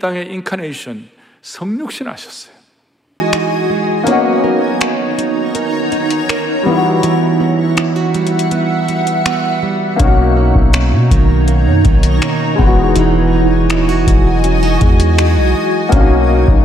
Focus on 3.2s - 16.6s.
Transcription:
Already playing: nylon-string guitar E3 G#3 D#4 F#4, grand piano G#3 B3 D#4 F#4, ambient pad F#4 D#5 G#5
3.33 nylon-string guitar D#4, finger snap, closed hi-hat
3.70 nylon-string guitar G#3
4.04 grand piano A#3 C#4, nylon-string guitar B3, ambient pad D#4 C#5 A#5, closed hi-hat
4.09 grand piano D#4 F#4
4.44 nylon-string guitar A#4
4.81 nylon-string guitar C#5, finger snap, closed hi-hat
5.18 nylon-string guitar D#4, closed hi-hat
5.55 nylon-string guitar A#4, closed hi-hat
5.92 nylon-string guitar D#4, closed hi-hat
6.10 closed hi-hat
6.29 nylon-string guitar A#4, finger snap, closed hi-hat
6.63 nylon-string guitar E3, grand piano G3 B3, ambient pad E5 F#5
6.68 grand piano E4 F4
6.77 grand piano F#4
7.03 nylon-string guitar E3, closed hi-hat
7.40 nylon-string guitar B3
7.77 nylon-string guitar E4, finger snap, closed hi-hat
7.96 nylon-string guitar F#4
8.14 nylon-string guitar G3, closed hi-hat
8.27 closed hi-hat
8.39 closed hi-hat
8.51 nylon-string guitar B3, closed hi-hat
8.88 nylon-string guitar G3, closed hi-hat
9.07 closed hi-hat
9.25 nylon-string guitar B3, finger snap, closed hi-hat
9.63 nylon-string guitar G3
9.96 808-style bass B1, nylon-string guitar B2, grand piano A#3 C#4, ambient pad D#4 C#5 A#5, kick, closed hi-hat
10.01 grand piano D#4 F#4
10.37 nylon-string guitar A#3
10.55 808-style bass B1, kick
10.73 nylon-string guitar C#4, finger snap, closed hi-hat
10.92 808-style bass B2
11.11 808-style bass B1, nylon-string guitar D#3, kick, closed hi-hat
11.48 nylon-string guitar A#3, closed hi-hat
11.66 808-style bass F#2
11.85 808-style bass B1, nylon-string guitar D#3, kick, closed hi-hat
12.03 closed hi-hat
12.22 nylon-string guitar A#3, finger snap, closed hi-hat
12.55 808-style bass E1, nylon-string guitar E3, grand piano G#3 B3, ambient pad F#4 D#5 G#5, kick
12.61 grand piano D#4 F#4
12.96 808-style bass E1, nylon-string guitar E3, closed hi-hat
13.33 nylon-string guitar D#4
13.70 808-style bass D#1, nylon-string guitar E4, finger snap, closed hi-hat
13.89 808-style bass E1, nylon-string guitar F#4
14.07 808-style bass E1, nylon-string guitar G#3, kick, closed hi-hat
14.44 nylon-string guitar C#4, closed hi-hat
14.63 nylon-string guitar D#4
14.81 808-style bass E2, nylon-string guitar G#3, kick, closed hi-hat
15.00 closed hi-hat
15.18 nylon-string guitar D#4, finger snap, closed hi-hat
15.36 808-style bass B1
15.55 nylon-string guitar G#3
15.89 808-style bass B1, nylon-string guitar B2, grand piano A#3 C#4, ambient pad D#4 C#5 A#5, kick, closed hi-hat
15.94 grand piano D4 F#4
16.01 grand piano D#4
16.29 nylon-string guitar A#3
16.48 808-style bass B1, kick

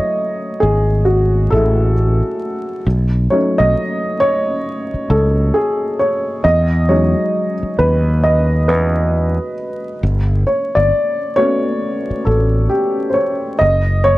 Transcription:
Already playing: upright piano F#3 A3 E4 C#5 D#5
0.60 fretless electric bass G#1, upright piano G#4
1.05 upright piano F#4
1.50 fretless electric bass A1, upright piano A3 E4 G#4 A4
2.87 fretless electric bass B1
3.30 upright piano F#3 A3 C#4 D#4 C#5
3.58 fretless electric bass B1, upright piano D#5
4.20 upright piano C#5
4.94 muted fretless electric bass stroke
5.10 fretless electric bass C#2, upright piano A4
5.54 upright piano G#4
5.99 upright piano C#5
6.44 fretless electric bass E2, upright piano D#5
6.89 upright piano F#3 G#3 D#4 C#5
7.63 muted fretless electric bass stroke
7.79 fretless electric bass D#2, upright piano B4
8.24 upright piano D#5
8.68 fretless electric bass E2, upright piano B4
10.03 fretless electric bass G1
10.47 upright piano C#5
10.75 fretless electric bass G1, upright piano D5
11.36 upright piano A3 B3 C#4 F#4 C#5
12.10 muted fretless electric bass stroke
12.25 fretless electric bass A1, upright piano A4
12.69 upright piano G4
13.10 upright piano C5
13.14 upright piano C#5
13.59 fretless electric bass F#1, upright piano D#5
14.04 upright piano C#5

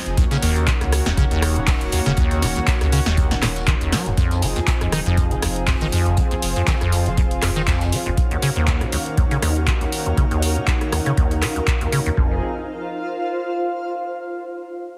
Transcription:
Already playing: analog synth pad F3 C4 D#4 G#4
0.06 sub bass F1, closed hi-hat
0.17 acid bass D#2, analog synth pad D#3 A#3 C#4 F#4, kick, closed hi-hat
0.31 acid bass C#3, snare, closed hi-hat
0.42 sub bass D#1, acid bass D#2, closed hi-hat, open hi-hat
0.56 closed hi-hat
0.67 acid bass D#3, kick, snare, clap, closed hi-hat
0.81 acid bass C#2, sub bass C#2, cross-stick, closed hi-hat
0.92 cross-stick, snare, closed hi-hat, open hi-hat
1.06 sub bass D#1, acid bass D#2, snare, closed hi-hat
1.17 acid bass C#3, kick, closed hi-hat
1.31 acid bass D#2, closed hi-hat
1.42 sub bass D#1, cross-stick, closed hi-hat, open hi-hat
1.56 acid bass D#3, closed hi-hat
1.67 acid bass C#2, kick, snare, clap, closed hi-hat, open hi-hat
1.81 sub bass D#1, closed hi-hat
1.92 acid bass D#2, closed hi-hat, open hi-hat
2.06 sub bass D#1, acid bass C#3, snare, closed hi-hat
2.16 acid bass D#2, kick, closed hi-hat
2.31 closed hi-hat
2.42 sub bass D#1, acid bass D#3, snare, closed hi-hat, open hi-hat
2.56 acid bass C#2, closed hi-hat
2.67 kick, snare, clap, closed hi-hat
2.81 sub bass C#2, acid bass D#2, cross-stick, closed hi-hat
2.92 acid bass C#3, closed hi-hat, open hi-hat
3.06 sub bass D#1, acid bass D#2, snare, closed hi-hat
3.17 kick, closed hi-hat
3.31 acid bass D#3, snare, closed hi-hat
3.42 sub bass D#1, acid bass A#2, cross-stick, snare, clap, closed hi-hat, open hi-hat
3.56 snare, closed hi-hat
3.67 acid bass D#3, kick, clap, closed hi-hat
3.80 sub bass D#1, acid bass D#2, closed hi-hat
3.92 acid bass F#3, snare, closed hi-hat, open hi-hat
4.06 sub bass D#1, acid bass D#2, closed hi-hat
4.17 acid bass F2, analog synth pad F3 C4 D#4 G#4, kick, closed hi-hat
4.31 snare, closed hi-hat
4.42 sub bass F1, acid bass F3, closed hi-hat, open hi-hat
4.53 acid bass D#2, ambient pad F5, closed hi-hat
4.62 ambient pad C5
4.67 kick, snare, clap, closed hi-hat
4.81 sub bass D#1, acid bass F2, cross-stick, closed hi-hat
4.92 acid bass D#3, cross-stick, snare, closed hi-hat, open hi-hat
5.06 sub bass F1, acid bass F2, closed hi-hat
5.17 kick, closed hi-hat
5.31 acid bass F3, closed hi-hat
5.42 sub bass F1, acid bass D#2, cross-stick, closed hi-hat, open hi-hat
5.56 closed hi-hat
5.67 acid bass F2, kick, snare, clap, closed hi-hat, open hi-hat
5.81 sub bass F1, acid bass D#3, closed hi-hat
5.92 acid bass F2, closed hi-hat, open hi-hat
6.06 sub bass F1, closed hi-hat
6.16 acid bass F3, analog synth pad F4, kick, closed hi-hat
6.31 acid bass D#2, closed hi-hat
6.42 sub bass F1, closed hi-hat, open hi-hat
6.56 acid bass F2, closed hi-hat
6.67 acid bass D#3, kick, snare, clap, closed hi-hat
6.81 sub bass D#1, acid bass F2, cross-stick, closed hi-hat
6.92 closed hi-hat, open hi-hat
7.06 sub bass F1, acid bass F3, closed hi-hat
7.17 acid bass D#2, kick, closed hi-hat
7.31 closed hi-hat
7.42 sub bass F1, acid bass F2, cross-stick, snare, clap, closed hi-hat, open hi-hat
7.56 acid bass D#3, snare, closed hi-hat
7.67 acid bass F2, kick, snare, clap, closed hi-hat
7.81 sub bass F1, snare, closed hi-hat
7.92 acid bass F3, closed hi-hat, open hi-hat
8.06 sub bass F1, acid bass D#2, closed hi-hat
8.17 analog synth pad D#3 A#3 C#4 F#4, ambient pad D#4, kick, closed hi-hat
8.31 acid bass D#2, closed hi-hat
8.42 acid bass C#3, open hi-hat
8.56 acid bass D#2, closed hi-hat
8.65 ambient pad A#4, kick, clap, closed hi-hat
8.81 acid bass D#3, cross-stick, closed hi-hat
8.92 acid bass C#2, open hi-hat
9.06 closed hi-hat
9.17 acid bass D#2, kick, closed hi-hat
9.31 acid bass C#3, closed hi-hat
9.42 acid bass D#2, cross-stick, open hi-hat
9.56 closed hi-hat
9.67 acid bass D#3, kick, clap, closed hi-hat
9.81 acid bass C#2, closed hi-hat
9.92 open hi-hat
10.06 acid bass D#2, closed hi-hat
10.17 acid bass C#3, kick, closed hi-hat
10.31 acid bass D#2, closed hi-hat
10.42 open hi-hat
10.56 acid bass D#3, closed hi-hat
10.67 acid bass C#2, kick, clap, closed hi-hat
10.81 cross-stick, closed hi-hat
10.92 acid bass D#2, cross-stick, open hi-hat
11.06 acid bass C#3, closed hi-hat
11.17 acid bass D#2, kick, closed hi-hat
11.31 closed hi-hat
11.42 acid bass D#3, cross-stick, clap, open hi-hat
11.56 acid bass C#2, closed hi-hat
11.67 kick, clap, closed hi-hat
11.81 acid bass D#2, closed hi-hat
11.92 acid bass C#3, open hi-hat
12.06 acid bass D#2, closed hi-hat
12.17 sub bass F1, acid bass F2, analog synth pad F3 C4 D#4 G#4, ambient pad F4, kick
12.26 ambient pad C5
12.33 ambient pad F5

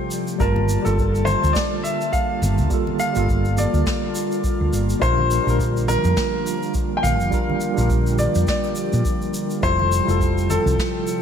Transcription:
Already playing: analog synth pad C3 F3 G3 A3 G5, tine electric piano G3 F4 G4 A4
0.11 shaker
0.27 shaker
0.38 fretless electric bass G1, analog synth pad D3 A#3 F4 A5, tine electric piano G3 A#3 F4 A5, grand piano A#4, kick, shaker
0.56 high conga
0.69 shaker
0.82 fretless electric bass G1, tine electric piano G3 A#3, grand piano A4, shaker
0.87 tine electric piano F4 A4
0.98 kick, shaker
1.15 shaker
1.25 grand piano C5, high conga, shaker
1.44 fretless electric bass D2, shaker
1.53 grand piano D5, kick, snare, shaker
1.83 grand piano E5, shaker
2.01 shaker
2.13 grand piano F5, kick, shaker
2.42 fretless electric bass G1, high conga, shaker
2.58 fretless electric bass D2, shaker
2.70 tine electric piano G3 A#3 F4 A4, kick, shaker
2.87 high conga
3.00 grand piano F5, shaker
3.13 fretless electric bass G1, tine electric piano G3 A#3, shaker
3.17 tine electric piano F4 A4
3.29 kick, shaker
3.45 shaker
3.58 grand piano D5, high conga, shaker
3.74 fretless electric bass D2, shaker
3.86 kick, snare, shaker
4.15 shaker
4.32 shaker
4.44 kick, shaker
4.61 fretless electric bass D2
4.73 fretless electric bass G1, shaker
4.90 shaker
4.99 fretless electric bass A#1, analog synth pad D3 F3 G3, tine electric piano G3 D4 F4 A#4, grand piano C5, kick, shaker
5.18 high conga
5.31 shaker
5.43 fretless electric bass A#1, tine electric piano G3 D4
5.48 tine electric piano F4 A#4, shaker
5.60 kick, shaker
5.77 shaker
5.88 grand piano A#4, high conga, shaker
6.04 fretless electric bass F2, shaker
6.17 kick, snare, shaker
6.47 shaker
6.62 shaker
6.74 kick, shaker
6.97 grand piano G5
7.03 fretless electric bass A#1, grand piano F5, high conga, shaker
7.20 fretless electric bass F1, shaker
7.31 tine electric piano G3 D4 F4 A#4, analog synth pad G4, kick, shaker
7.50 high conga
7.61 shaker
7.74 fretless electric bass A#1, tine electric piano G3 D4, shaker
7.78 tine electric piano F4 A#4
7.90 kick, shaker
8.07 shaker
8.18 grand piano D5, high conga, shaker
8.35 fretless electric bass F2, shaker
8.47 grand piano D5, kick, snare, shaker
8.64 shaker
8.75 shaker
8.93 fretless electric bass A#2, shaker
9.05 kick, shaker
9.22 shaker
9.34 shaker
9.50 shaker
9.61 fretless electric bass F1, analog synth pad C3 A4 G5, tine electric piano G3 E4 F4 A4, grand piano C5, kick, shaker
9.79 high conga
9.92 shaker
10.04 tine electric piano G3 E4
10.08 fretless electric bass F1, tine electric piano F4 A4, shaker
10.21 kick, shaker
10.38 shaker
10.50 grand piano A4, high conga, shaker
10.66 fretless electric bass C2, shaker
10.78 kick, snare, shaker
11.07 shaker

